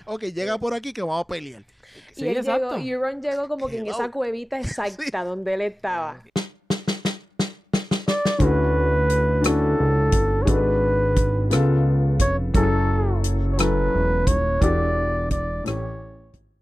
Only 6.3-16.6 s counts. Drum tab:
HH |------------|x---x-x---x-|x---x-x---x-|x---x-x---x-|
SD |o-ooo-o-oooo|------r-----|------r-----|------r-----|
BD |------------|o---------o-|o---o-----o-|o---------o-|

HH |x---x-x---x-|
SD |------r-----|
BD |o---o-----o-|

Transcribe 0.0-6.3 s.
Ok, llega por aquí que vamos a pelear. Sí, y él exacto. llegó, Euron llegó como que en esa cuevita exacta donde él estaba.